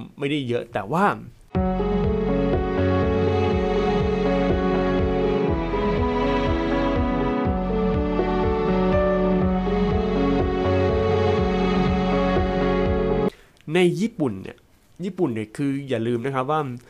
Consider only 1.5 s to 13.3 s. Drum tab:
T2 |---o---------o--|---o-----o-----o|---o---------o--|---o-----o-----o|
BD |o---o---o---o---|o---o---o---o---|o---o---o---o---|o---o---o---o---|

T2 |---o---------o--|---o-----o-----o|
BD |o---o---o---o---|o---o---o---o---|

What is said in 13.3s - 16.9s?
ในญี่ปุ่นเนี่ยญี่ปุ่นเนี่ยคืออย่าลืมนะครับว่า